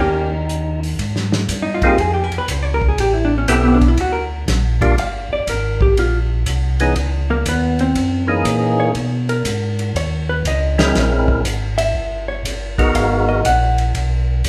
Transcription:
Already playing: D#4
0.00 D#2 D#3 A#3 C#4 G4
0.49 closed hi-hat
0.83 open hi-hat
0.99 G#2, kick, ride
1.16 snare
1.32 snare
1.48 G2, kick, hi-hat pedal, ride
1.62 D#4
1.74 F4
1.82 A#3 C4 D#4 F4 G#4, kick, ride
1.88 G4
1.98 F2 G#4, kick, ride
2.14 G4
2.24 A#4
2.31 F2, ride
2.38 B4
2.48 C#2 C5, kick, hi-hat pedal, ride
2.63 C#5
2.74 A#4
2.82 kick
2.89 G#4
2.97 A1 G4, kick, ride
3.13 E4
3.25 D4
3.38 C#4
3.47 B1 B3 C4 E4 G4 A4, kick, hi-hat pedal, ride
3.63 B3
3.74 D4
3.81 kick, ride
3.88 E4
3.97 D2 F#4, kick, ride
4.13 A#4
4.47 A#1, kick, snare, hi-hat pedal, ride
4.81 G3 A#3 D4 F4 G4, kick, ride
4.97 G1 F5, kick, ride
5.31 G1 D5
5.47 G#1 A#4, kick, hi-hat pedal, ride
5.81 G4, kick
5.97 A#1 F4, kick, ride
6.46 C2, kick, hi-hat pedal, ride
6.80 E3 B3 C#4 D#4 G#4, ride
6.96 C#2, kick, ride
7.30 A#3 A#4
7.46 D#2 B3 B4, kick, hi-hat pedal, ride
7.79 C4 C5, ride
7.95 F#2, kick, ride
8.27 E3 A#3 C#4 D#4 G#4
8.44 A#2, kick, hi-hat pedal, ride
8.80 C#5
8.94 B2, kick, ride
9.29 A#4, ride
9.44 G#2, kick, hi-hat pedal, ride
9.79 ride
9.94 D#2 C#5, kick, ride
10.29 B4
10.44 C#2 D#5, kick, hi-hat pedal, ride
10.78 G#3 C4 C#4 E4 A#4, snare, ride
10.94 A#1, kick, snare, ride
11.28 kick
11.44 G#1, kick, hi-hat pedal, ride
11.78 E5, ride
11.95 G1, kick
12.28 C#5
12.45 G1, kick, hi-hat pedal, ride
12.78 G#3 B3 D#4 F#4 A#4, kick, ride
12.94 G#1 F5, kick, ride
13.29 D#5
13.44 A#1 F#5, kick, hi-hat pedal, ride
13.78 ride
13.94 B1, kick, ride
14.44 D#2, kick, hi-hat pedal, ride

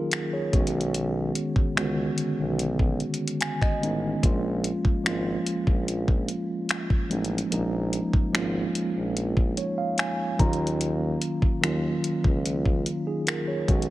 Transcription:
Already playing: D#3 F#3 A#3 C#4 D#4 F4 G#4 A#4
0.11 finger snap, closed hi-hat
0.33 G#4 C#5
0.52 B1 D3 G#3 B3 C#4 F#4, kick, closed hi-hat
0.59 D#3
0.67 closed hi-hat
0.81 closed hi-hat
0.94 closed hi-hat
1.35 closed hi-hat
1.56 C#2, kick
1.76 C#2 D3 G#3 B3 C#4 F#4, finger snap, closed hi-hat
1.82 D#3
2.18 closed hi-hat
2.39 B1
2.59 closed hi-hat
2.79 kick
3.00 closed hi-hat
3.14 closed hi-hat
3.28 closed hi-hat
3.41 G#5, finger snap, closed hi-hat
3.62 D#5, finger snap, kick
3.81 A1 D#3 G#3 B3 C#4 D#4, closed hi-hat
4.22 A#1 F3 G#3 A#3 C#4 F4, kick, closed hi-hat
4.64 closed hi-hat
4.85 G#1, kick
5.04 G#1 F3 G#3 A#3 C#4 F4, finger snap, closed hi-hat
5.46 closed hi-hat
5.67 A#1, kick
5.88 closed hi-hat
6.08 kick
6.28 closed hi-hat
6.69 finger snap, closed hi-hat
6.90 kick
7.09 A1 F3 G#3 A#3 C#4 D#4, closed hi-hat
7.25 closed hi-hat
7.38 closed hi-hat
7.51 A#1 F3 G#3 A#3 C#4 D#4, closed hi-hat
7.93 closed hi-hat
8.13 G#1, kick
8.33 G#1 F3 G#3 A#3 C#4 F4, finger snap, closed hi-hat
8.75 closed hi-hat
8.96 A#1
9.17 closed hi-hat
9.37 kick
9.57 C#5, closed hi-hat
9.78 F5
9.98 G#5, finger snap, closed hi-hat
10.38 D#2 D#3 F#3 A#3 C#4 F4 A#5, kick, closed hi-hat
10.53 closed hi-hat
10.67 closed hi-hat
10.81 closed hi-hat
11.21 closed hi-hat
11.42 D#2, kick
11.61 D#2 D#3 F#3 A#3 C#4 F4, finger snap, closed hi-hat
12.04 closed hi-hat
12.24 C#2, kick
12.46 closed hi-hat
12.65 kick
12.86 closed hi-hat
13.07 D#4 G#4
13.27 F4 A#4, finger snap, closed hi-hat
13.48 G#4 C#5
13.67 B1 D#3 G#3 B3 C#4 F#4, kick, closed hi-hat
13.82 closed hi-hat

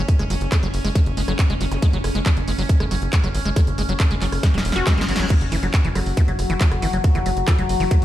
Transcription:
Already playing: C#4
0.08 kick, closed hi-hat
0.19 F#1 G#3, cross-stick, closed hi-hat
0.30 F#1 F#3, open hi-hat
0.41 F#1, closed hi-hat
0.52 G#3, kick, cross-stick, clap, closed hi-hat
0.63 F#1 F#3, closed hi-hat
0.74 F#1, open hi-hat
0.85 F#1 G#3, open hi-hat
0.95 F#3, kick, cross-stick, closed hi-hat
1.06 F#1, closed hi-hat
1.17 F#1 G#3, open hi-hat
1.28 F#1 F#3, cross-stick, closed hi-hat
1.39 kick, clap, closed hi-hat
1.50 F#1 G#3, closed hi-hat
1.61 F#1 F#3, open hi-hat
1.72 F#1, cross-stick, closed hi-hat, zap
1.82 G#3, kick, closed hi-hat
1.93 F#1 F#3, closed hi-hat
2.04 F#1, cross-stick, open hi-hat
2.15 F#1 G#3, closed hi-hat
2.26 F#3, kick, clap, closed hi-hat
2.37 F#1, closed hi-hat
2.48 F#1 G#3, open hi-hat
2.58 F#1 F#3, open hi-hat
2.69 kick, closed hi-hat
2.80 F#1 G#3, cross-stick, closed hi-hat
2.91 F#1 F#3, open hi-hat
3.02 F#1, closed hi-hat
3.13 G#3, kick, clap, closed hi-hat
3.24 F#1 F#3, cross-stick, closed hi-hat
3.35 G#1, open hi-hat
3.45 F#1 G#3, closed hi-hat
3.56 F#3, kick, cross-stick, closed hi-hat
3.67 F#1, closed hi-hat
3.78 F#1 G#3, open hi-hat
3.89 F#1 F#3, closed hi-hat
4.00 kick, cross-stick, clap, closed hi-hat
4.11 F#1 G#3, closed hi-hat
4.22 F#1 F#3, clap, open hi-hat
4.32 F#1, cross-stick, open hi-hat
4.43 G#3, kick, snare, closed hi-hat, reverse cymbal
4.54 E1 F#3, snare, closed hi-hat
4.65 E1, open hi-hat
4.72 E1 F#4, snare, closed hi-hat
4.87 G#3, kick, snare, clap, closed hi-hat
4.98 G#1 G#3, snare, closed hi-hat
5.08 G#1 F#3, open hi-hat
5.16 G#1 F#3, snare, closed hi-hat
5.30 F#3 F#4, kick, closed hi-hat, crash
5.41 F#1, closed hi-hat
5.52 F#1 E3, open hi-hat
5.63 F#1 F#3, cross-stick, closed hi-hat
5.74 kick, clap, closed hi-hat
5.85 F#1 E3, closed hi-hat
5.95 F#1 F#3, cross-stick, open hi-hat
6.06 F#1, open hi-hat
6.17 E3, kick, closed hi-hat
6.28 F#1 F#3, closed hi-hat
6.39 F#1, cross-stick, open hi-hat
6.50 F#1 E3, closed hi-hat
6.61 F#3, kick, clap, closed hi-hat
6.71 F#1, cross-stick, closed hi-hat
6.82 G#1 E3, open hi-hat
6.93 F#1 F#3, closed hi-hat
7.04 kick, closed hi-hat
7.15 F#1 E3, cross-stick, closed hi-hat
7.26 F#1 F#3, open hi-hat
7.37 F#1, closed hi-hat
7.48 E3, kick, cross-stick, clap, closed hi-hat
7.58 F#1 F#3, closed hi-hat
7.69 F#1, open hi-hat
7.80 F#1 E3, open hi-hat
7.91 F#3, kick, cross-stick, closed hi-hat

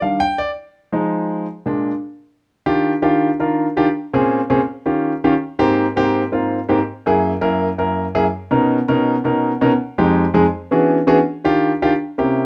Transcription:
0.01 D#3 G3 D4 F5
0.20 G5
0.38 D5
0.92 F3 G#3 D#4
1.66 A#2 G#3 D4
2.66 D#3 D4 F4 G4
3.02 D#3 D4 F4 G4
3.40 D#3 D4 F4 A#4
3.77 D#3 D4 F4 G4
4.14 A#2 C4 C#4 G#4
4.50 A#2 C4 C#4 G#4
4.86 D#3 C#4 F4 G4
5.24 D#3 C#4 F4 G4
5.59 G#2 A#3 C4 G4
5.96 G#2 A#3 C4 G4
6.32 G#2 A#3 C4 F4
6.69 G#2 A#3 C4 G4
7.06 F#2 A#3 E4 G#4
7.41 F#2 A#3 E4 A#4
7.78 F#2 A#3 E4 A#4
8.15 F#2 A#3 E4 G#4
8.51 B2 C#4 D#4 A#4
8.88 B2 C#4 D#4 A#4
9.24 B2 C#4 D#4 A#4
9.61 B2 C#4 D#4 A#4
9.98 F2 G#3 D#4 G4
10.34 F2 G#3 D#4 G#4
10.71 E3 B3 C#4 D4 F#4 G#4
11.07 E3 B3 C#4 D4 F#4 G#4
11.44 D#3 D4 F4 G4
11.82 D#3 D4 F4 G4
12.18 C3 A#3 C#4 E4 G4

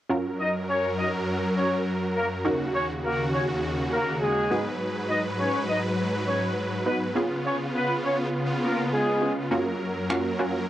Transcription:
0.10 F#2 F#3 C#4 F4 F#4 A#4
0.39 D#4 D#5
0.69 C#4 C#5
0.98 D#4 D#5
1.57 C#4 C#5
2.16 A#3 A#4
2.45 D#2 C#3 C#4 D#4 F#4 A#4
2.75 C#4 C#5
3.04 A#3 A#4
3.33 C#4 C#5
3.92 A#3 A#4
4.22 G#3 G#4
4.51 G#2 F#3 B3 D#4 F#4 G#4 B4
5.10 D#4 D#5
5.39 C#4 C#5
5.69 D#4 D#5
6.28 C#4 C#5
6.86 B3 D#4 F#4 B4
7.15 C#3 B3 C#4 F4 G#4
7.45 C#4 C#5
7.75 B3 B4
8.04 C#4 C#5
8.63 A#3 A#4
8.92 G#3 G#4
9.22 B3 C#4 F4 G#4
9.51 F#2 F#3 A#3 C#4 F4 F#4 A#4
10.10 A#3 C#4 F4 F#4, finger snap
10.39 A#3 C#4 F4 F#4

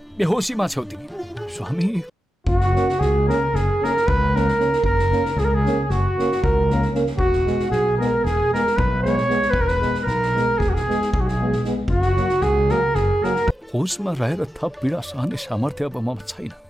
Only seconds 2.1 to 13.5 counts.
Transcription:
2.47 F#1 F#4, kick
2.61 snare
2.75 A#3 C#4, snare
2.89 snare
2.99 C#2 G#4, snare
3.28 A#3 C#4 A#4, snare
3.53 F#1 G#4, snare
3.81 A#3 C#4 A#4, snare
3.87 A#4
3.97 snare
4.07 C#2 B4, kick
4.35 A#3 C#4 A#4, snare
4.48 snare
4.59 A#3 C#4, snare
4.73 snare
4.83 F#1 A#4, kick
4.99 snare
5.12 A#3 C#4, snare
5.26 snare
5.36 C#2 G#4, snare
5.45 A#4
5.55 G#4
5.66 A#3 C#4, snare
5.83 G#4
5.90 F#1 F#4, snare
6.19 A#3 C#4, snare
6.32 snare
6.43 C#2 A#4, kick
6.70 A#3 C#4, snare
6.82 snare
6.94 A#3 C#4, snare
7.07 snare
7.17 E1 F#4, kick
7.33 snare
7.47 G#3 B3, snare
7.60 snare
7.71 B1 G#4, snare
7.98 G#3 B3 A#4, snare
8.24 E1 G#4, snare
8.53 G#3 B3 A#4, snare
8.67 snare
8.76 B1 B4, kick
9.03 G#3 B3 C#5, snare
9.18 snare
9.29 G#3 B3, snare
9.42 snare
9.49 E1 B4, kick
9.61 A#4
9.67 B4, snare
9.81 G#3 B3, snare
9.94 snare
10.00 A#4 B4
10.05 B1 A#4, snare
10.23 snare
10.36 G#3 B3, snare
10.58 E1 G#4, kick, snare
10.68 F#4
10.72 G#4, snare
10.88 G#3 B3, snare
11.02 snare
11.11 B1 G#4, kick
11.19 F#4
11.26 G#4, snare
11.41 G#3 B3
11.53 snare
11.64 G#3 B3, snare
11.88 F#1 F#4, kick
12.02 snare
12.17 F#3 A#3, snare
12.29 snare
12.41 C#2 G#4, snare
12.69 F#3 A#3 A#4, snare
12.95 F#1 G#4, snare
13.23 F#3 A#3 A#4, snare
13.36 snare
13.47 B4

